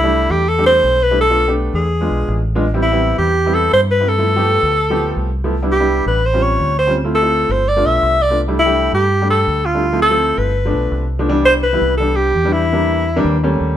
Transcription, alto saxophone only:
0, 0, Header, 1, 2, 480
1, 0, Start_track
1, 0, Key_signature, 0, "major"
1, 0, Tempo, 359497
1, 1614, Time_signature, 4, 2, 24, 8
1, 18384, End_track
2, 0, Start_track
2, 0, Title_t, "Alto saxophone"
2, 0, Program_c, 0, 65
2, 0, Note_on_c, 0, 64, 102
2, 410, Note_on_c, 0, 67, 90
2, 430, Note_off_c, 0, 64, 0
2, 647, Note_on_c, 0, 69, 89
2, 667, Note_off_c, 0, 67, 0
2, 876, Note_off_c, 0, 69, 0
2, 884, Note_on_c, 0, 72, 104
2, 1372, Note_on_c, 0, 71, 99
2, 1392, Note_off_c, 0, 72, 0
2, 1606, Note_off_c, 0, 71, 0
2, 1614, Note_on_c, 0, 69, 102
2, 2060, Note_off_c, 0, 69, 0
2, 2333, Note_on_c, 0, 68, 79
2, 3239, Note_off_c, 0, 68, 0
2, 3769, Note_on_c, 0, 64, 94
2, 4217, Note_off_c, 0, 64, 0
2, 4247, Note_on_c, 0, 67, 91
2, 4729, Note_on_c, 0, 69, 97
2, 4749, Note_off_c, 0, 67, 0
2, 4970, Note_off_c, 0, 69, 0
2, 4984, Note_on_c, 0, 72, 110
2, 5089, Note_off_c, 0, 72, 0
2, 5219, Note_on_c, 0, 71, 92
2, 5453, Note_on_c, 0, 69, 100
2, 5473, Note_off_c, 0, 71, 0
2, 7132, Note_off_c, 0, 69, 0
2, 7635, Note_on_c, 0, 67, 94
2, 8071, Note_off_c, 0, 67, 0
2, 8110, Note_on_c, 0, 71, 83
2, 8355, Note_on_c, 0, 72, 91
2, 8375, Note_off_c, 0, 71, 0
2, 8579, Note_on_c, 0, 73, 92
2, 8599, Note_off_c, 0, 72, 0
2, 9056, Note_off_c, 0, 73, 0
2, 9063, Note_on_c, 0, 72, 95
2, 9282, Note_off_c, 0, 72, 0
2, 9546, Note_on_c, 0, 69, 106
2, 10030, Note_on_c, 0, 72, 93
2, 10050, Note_off_c, 0, 69, 0
2, 10259, Note_on_c, 0, 74, 100
2, 10279, Note_off_c, 0, 72, 0
2, 10494, Note_on_c, 0, 76, 105
2, 10514, Note_off_c, 0, 74, 0
2, 10979, Note_on_c, 0, 74, 93
2, 10999, Note_off_c, 0, 76, 0
2, 11217, Note_off_c, 0, 74, 0
2, 11473, Note_on_c, 0, 64, 100
2, 11912, Note_off_c, 0, 64, 0
2, 11943, Note_on_c, 0, 67, 94
2, 12387, Note_off_c, 0, 67, 0
2, 12420, Note_on_c, 0, 69, 87
2, 12890, Note_on_c, 0, 65, 83
2, 12910, Note_off_c, 0, 69, 0
2, 13371, Note_off_c, 0, 65, 0
2, 13379, Note_on_c, 0, 69, 102
2, 13855, Note_on_c, 0, 71, 84
2, 13876, Note_off_c, 0, 69, 0
2, 14817, Note_off_c, 0, 71, 0
2, 15291, Note_on_c, 0, 72, 113
2, 15401, Note_off_c, 0, 72, 0
2, 15529, Note_on_c, 0, 71, 100
2, 15979, Note_off_c, 0, 71, 0
2, 15989, Note_on_c, 0, 69, 94
2, 16235, Note_on_c, 0, 67, 94
2, 16255, Note_off_c, 0, 69, 0
2, 16722, Note_on_c, 0, 64, 89
2, 16742, Note_off_c, 0, 67, 0
2, 17688, Note_off_c, 0, 64, 0
2, 18384, End_track
0, 0, End_of_file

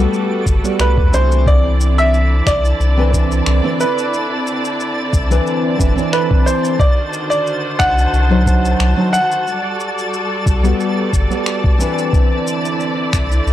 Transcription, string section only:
0, 0, Header, 1, 2, 480
1, 0, Start_track
1, 0, Tempo, 666667
1, 1054, Time_signature, 4, 2, 24, 8
1, 9741, End_track
2, 0, Start_track
2, 0, Title_t, "String section"
2, 0, Program_c, 0, 48
2, 0, Note_on_c, 0, 55, 74
2, 0, Note_on_c, 0, 57, 77
2, 0, Note_on_c, 0, 66, 89
2, 0, Note_on_c, 0, 69, 92
2, 1027, Note_off_c, 0, 66, 0
2, 1033, Note_off_c, 0, 55, 0
2, 1033, Note_off_c, 0, 57, 0
2, 1033, Note_off_c, 0, 69, 0
2, 1052, Note_on_c, 0, 74, 87
2, 1053, Note_on_c, 0, 50, 75
2, 1053, Note_on_c, 0, 64, 75
2, 1054, Note_on_c, 0, 60, 72
2, 4864, Note_off_c, 0, 74, 0
2, 4865, Note_off_c, 0, 50, 0
2, 4865, Note_off_c, 0, 60, 0
2, 4865, Note_off_c, 0, 64, 0
2, 4887, Note_on_c, 0, 51, 81
2, 4888, Note_on_c, 0, 66, 71
2, 4888, Note_on_c, 0, 72, 90
2, 4889, Note_on_c, 0, 50, 72
2, 6792, Note_off_c, 0, 50, 0
2, 6792, Note_off_c, 0, 51, 0
2, 6792, Note_off_c, 0, 72, 0
2, 6809, Note_on_c, 0, 55, 82
2, 6809, Note_on_c, 0, 69, 69
2, 6809, Note_on_c, 0, 74, 94
2, 8702, Note_off_c, 0, 66, 0
2, 8712, Note_off_c, 0, 55, 0
2, 8712, Note_off_c, 0, 69, 0
2, 8732, Note_on_c, 0, 50, 79
2, 8733, Note_on_c, 0, 60, 71
2, 8734, Note_on_c, 0, 64, 73
2, 9741, Note_off_c, 0, 50, 0
2, 9741, Note_off_c, 0, 60, 0
2, 9741, Note_off_c, 0, 64, 0
2, 9741, Note_off_c, 0, 74, 0
2, 9741, End_track
0, 0, End_of_file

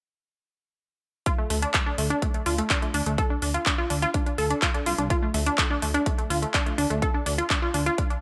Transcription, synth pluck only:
0, 0, Header, 1, 2, 480
1, 0, Start_track
1, 0, Key_signature, -1, "minor"
1, 0, Tempo, 480000
1, 1264, Time_signature, 4, 2, 24, 8
1, 8211, End_track
2, 0, Start_track
2, 0, Title_t, "Synth pluck"
2, 0, Program_c, 0, 84
2, 1263, Note_on_c, 0, 65, 98
2, 1334, Note_off_c, 0, 65, 0
2, 1384, Note_on_c, 0, 57, 62
2, 1454, Note_off_c, 0, 57, 0
2, 1503, Note_on_c, 0, 57, 64
2, 1574, Note_off_c, 0, 57, 0
2, 1624, Note_on_c, 0, 62, 82
2, 1694, Note_off_c, 0, 62, 0
2, 1742, Note_on_c, 0, 57, 61
2, 1814, Note_off_c, 0, 57, 0
2, 1864, Note_on_c, 0, 62, 83
2, 1934, Note_off_c, 0, 62, 0
2, 1982, Note_on_c, 0, 57, 60
2, 2054, Note_off_c, 0, 57, 0
2, 2104, Note_on_c, 0, 62, 92
2, 2174, Note_off_c, 0, 62, 0
2, 2223, Note_on_c, 0, 57, 64
2, 2294, Note_off_c, 0, 57, 0
2, 2344, Note_on_c, 0, 57, 64
2, 2414, Note_off_c, 0, 57, 0
2, 2462, Note_on_c, 0, 65, 83
2, 2534, Note_off_c, 0, 65, 0
2, 2585, Note_on_c, 0, 57, 61
2, 2655, Note_off_c, 0, 57, 0
2, 2702, Note_on_c, 0, 62, 86
2, 2774, Note_off_c, 0, 62, 0
2, 2824, Note_on_c, 0, 57, 59
2, 2894, Note_off_c, 0, 57, 0
2, 2943, Note_on_c, 0, 62, 90
2, 3015, Note_off_c, 0, 62, 0
2, 3065, Note_on_c, 0, 57, 64
2, 3135, Note_off_c, 0, 57, 0
2, 3182, Note_on_c, 0, 69, 97
2, 3254, Note_off_c, 0, 69, 0
2, 3304, Note_on_c, 0, 62, 62
2, 3374, Note_off_c, 0, 62, 0
2, 3423, Note_on_c, 0, 62, 63
2, 3495, Note_off_c, 0, 62, 0
2, 3544, Note_on_c, 0, 65, 83
2, 3614, Note_off_c, 0, 65, 0
2, 3663, Note_on_c, 0, 62, 62
2, 3735, Note_off_c, 0, 62, 0
2, 3784, Note_on_c, 0, 65, 87
2, 3854, Note_off_c, 0, 65, 0
2, 3902, Note_on_c, 0, 62, 62
2, 3974, Note_off_c, 0, 62, 0
2, 4024, Note_on_c, 0, 65, 96
2, 4094, Note_off_c, 0, 65, 0
2, 4142, Note_on_c, 0, 62, 60
2, 4214, Note_off_c, 0, 62, 0
2, 4265, Note_on_c, 0, 62, 61
2, 4335, Note_off_c, 0, 62, 0
2, 4383, Note_on_c, 0, 69, 91
2, 4454, Note_off_c, 0, 69, 0
2, 4505, Note_on_c, 0, 62, 65
2, 4575, Note_off_c, 0, 62, 0
2, 4623, Note_on_c, 0, 65, 87
2, 4694, Note_off_c, 0, 65, 0
2, 4744, Note_on_c, 0, 62, 62
2, 4815, Note_off_c, 0, 62, 0
2, 4864, Note_on_c, 0, 65, 92
2, 4935, Note_off_c, 0, 65, 0
2, 4985, Note_on_c, 0, 62, 59
2, 5055, Note_off_c, 0, 62, 0
2, 5104, Note_on_c, 0, 65, 95
2, 5175, Note_off_c, 0, 65, 0
2, 5225, Note_on_c, 0, 57, 63
2, 5295, Note_off_c, 0, 57, 0
2, 5343, Note_on_c, 0, 57, 64
2, 5415, Note_off_c, 0, 57, 0
2, 5465, Note_on_c, 0, 62, 83
2, 5535, Note_off_c, 0, 62, 0
2, 5584, Note_on_c, 0, 57, 65
2, 5655, Note_off_c, 0, 57, 0
2, 5705, Note_on_c, 0, 62, 86
2, 5775, Note_off_c, 0, 62, 0
2, 5823, Note_on_c, 0, 57, 62
2, 5895, Note_off_c, 0, 57, 0
2, 5944, Note_on_c, 0, 62, 91
2, 6014, Note_off_c, 0, 62, 0
2, 6062, Note_on_c, 0, 57, 63
2, 6134, Note_off_c, 0, 57, 0
2, 6183, Note_on_c, 0, 57, 63
2, 6254, Note_off_c, 0, 57, 0
2, 6302, Note_on_c, 0, 65, 88
2, 6374, Note_off_c, 0, 65, 0
2, 6424, Note_on_c, 0, 57, 64
2, 6494, Note_off_c, 0, 57, 0
2, 6543, Note_on_c, 0, 62, 86
2, 6614, Note_off_c, 0, 62, 0
2, 6663, Note_on_c, 0, 57, 62
2, 6734, Note_off_c, 0, 57, 0
2, 6782, Note_on_c, 0, 62, 92
2, 6854, Note_off_c, 0, 62, 0
2, 6903, Note_on_c, 0, 57, 63
2, 6974, Note_off_c, 0, 57, 0
2, 7022, Note_on_c, 0, 69, 101
2, 7094, Note_off_c, 0, 69, 0
2, 7144, Note_on_c, 0, 62, 62
2, 7214, Note_off_c, 0, 62, 0
2, 7262, Note_on_c, 0, 62, 66
2, 7334, Note_off_c, 0, 62, 0
2, 7383, Note_on_c, 0, 65, 86
2, 7454, Note_off_c, 0, 65, 0
2, 7502, Note_on_c, 0, 62, 66
2, 7574, Note_off_c, 0, 62, 0
2, 7623, Note_on_c, 0, 65, 86
2, 7694, Note_off_c, 0, 65, 0
2, 7742, Note_on_c, 0, 62, 64
2, 7814, Note_off_c, 0, 62, 0
2, 7864, Note_on_c, 0, 65, 92
2, 7934, Note_off_c, 0, 65, 0
2, 7982, Note_on_c, 0, 62, 62
2, 8054, Note_off_c, 0, 62, 0
2, 8104, Note_on_c, 0, 62, 61
2, 8174, Note_off_c, 0, 62, 0
2, 8211, End_track
0, 0, End_of_file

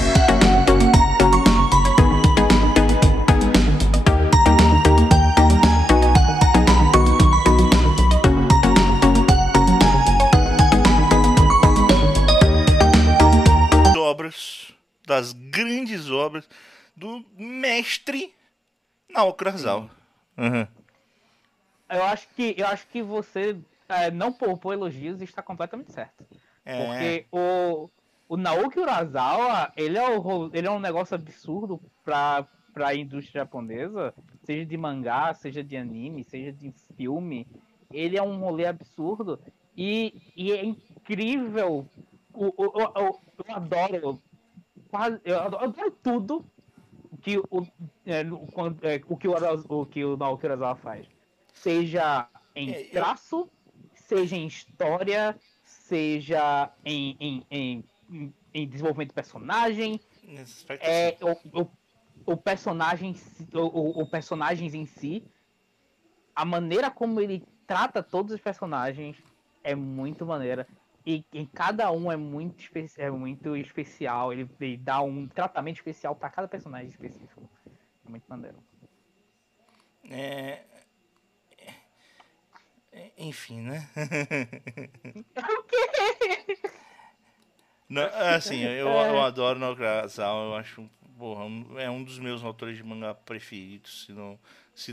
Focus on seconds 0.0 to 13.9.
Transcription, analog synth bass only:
0, 0, Header, 1, 2, 480
1, 0, Start_track
1, 0, Key_signature, 5, "minor"
1, 0, Tempo, 521739
1, 1821, Time_signature, 4, 2, 24, 8
1, 12829, End_track
2, 0, Start_track
2, 0, Title_t, "Analog synth bass"
2, 0, Program_c, 0, 38
2, 261, Note_on_c, 0, 30, 90
2, 345, Note_off_c, 0, 30, 0
2, 381, Note_on_c, 0, 30, 98
2, 549, Note_off_c, 0, 30, 0
2, 620, Note_on_c, 0, 30, 97
2, 789, Note_off_c, 0, 30, 0
2, 861, Note_on_c, 0, 30, 103
2, 1029, Note_off_c, 0, 30, 0
2, 1101, Note_on_c, 0, 30, 101
2, 1269, Note_off_c, 0, 30, 0
2, 1340, Note_on_c, 0, 30, 102
2, 1508, Note_off_c, 0, 30, 0
2, 1580, Note_on_c, 0, 30, 99
2, 1749, Note_off_c, 0, 30, 0
2, 1821, Note_on_c, 0, 32, 97
2, 1989, Note_off_c, 0, 32, 0
2, 2180, Note_on_c, 0, 32, 85
2, 2265, Note_off_c, 0, 32, 0
2, 2300, Note_on_c, 0, 32, 102
2, 2468, Note_off_c, 0, 32, 0
2, 2541, Note_on_c, 0, 32, 107
2, 2709, Note_off_c, 0, 32, 0
2, 2780, Note_on_c, 0, 32, 104
2, 2949, Note_off_c, 0, 32, 0
2, 3020, Note_on_c, 0, 32, 94
2, 3188, Note_off_c, 0, 32, 0
2, 3260, Note_on_c, 0, 32, 99
2, 3429, Note_off_c, 0, 32, 0
2, 3501, Note_on_c, 0, 32, 95
2, 3669, Note_off_c, 0, 32, 0
2, 3741, Note_on_c, 0, 39, 105
2, 3909, Note_off_c, 0, 39, 0
2, 4101, Note_on_c, 0, 39, 97
2, 4185, Note_off_c, 0, 39, 0
2, 4221, Note_on_c, 0, 39, 100
2, 4389, Note_off_c, 0, 39, 0
2, 4461, Note_on_c, 0, 39, 99
2, 4629, Note_off_c, 0, 39, 0
2, 4700, Note_on_c, 0, 39, 105
2, 4868, Note_off_c, 0, 39, 0
2, 4940, Note_on_c, 0, 39, 93
2, 5108, Note_off_c, 0, 39, 0
2, 5180, Note_on_c, 0, 39, 92
2, 5348, Note_off_c, 0, 39, 0
2, 5420, Note_on_c, 0, 35, 101
2, 5757, Note_off_c, 0, 35, 0
2, 6020, Note_on_c, 0, 35, 103
2, 6104, Note_off_c, 0, 35, 0
2, 6141, Note_on_c, 0, 35, 106
2, 6309, Note_off_c, 0, 35, 0
2, 6381, Note_on_c, 0, 35, 98
2, 6549, Note_off_c, 0, 35, 0
2, 6620, Note_on_c, 0, 35, 101
2, 6788, Note_off_c, 0, 35, 0
2, 6861, Note_on_c, 0, 35, 91
2, 7029, Note_off_c, 0, 35, 0
2, 7100, Note_on_c, 0, 35, 93
2, 7268, Note_off_c, 0, 35, 0
2, 7340, Note_on_c, 0, 35, 97
2, 7509, Note_off_c, 0, 35, 0
2, 7581, Note_on_c, 0, 30, 110
2, 7749, Note_off_c, 0, 30, 0
2, 7941, Note_on_c, 0, 30, 91
2, 8025, Note_off_c, 0, 30, 0
2, 8061, Note_on_c, 0, 30, 100
2, 8229, Note_off_c, 0, 30, 0
2, 8301, Note_on_c, 0, 30, 101
2, 8469, Note_off_c, 0, 30, 0
2, 8541, Note_on_c, 0, 30, 103
2, 8709, Note_off_c, 0, 30, 0
2, 8781, Note_on_c, 0, 30, 97
2, 8949, Note_off_c, 0, 30, 0
2, 9021, Note_on_c, 0, 30, 97
2, 9189, Note_off_c, 0, 30, 0
2, 9262, Note_on_c, 0, 30, 96
2, 9429, Note_off_c, 0, 30, 0
2, 9501, Note_on_c, 0, 32, 103
2, 9669, Note_off_c, 0, 32, 0
2, 9862, Note_on_c, 0, 32, 88
2, 9945, Note_off_c, 0, 32, 0
2, 9981, Note_on_c, 0, 32, 104
2, 10149, Note_off_c, 0, 32, 0
2, 10221, Note_on_c, 0, 32, 104
2, 10389, Note_off_c, 0, 32, 0
2, 10460, Note_on_c, 0, 32, 108
2, 10629, Note_off_c, 0, 32, 0
2, 10700, Note_on_c, 0, 32, 94
2, 10869, Note_off_c, 0, 32, 0
2, 10941, Note_on_c, 0, 32, 100
2, 11109, Note_off_c, 0, 32, 0
2, 11181, Note_on_c, 0, 32, 95
2, 11349, Note_off_c, 0, 32, 0
2, 11421, Note_on_c, 0, 39, 107
2, 11589, Note_off_c, 0, 39, 0
2, 11780, Note_on_c, 0, 39, 97
2, 11864, Note_off_c, 0, 39, 0
2, 11900, Note_on_c, 0, 39, 100
2, 12068, Note_off_c, 0, 39, 0
2, 12141, Note_on_c, 0, 39, 104
2, 12309, Note_off_c, 0, 39, 0
2, 12381, Note_on_c, 0, 39, 107
2, 12549, Note_off_c, 0, 39, 0
2, 12621, Note_on_c, 0, 39, 101
2, 12789, Note_off_c, 0, 39, 0
2, 12829, End_track
0, 0, End_of_file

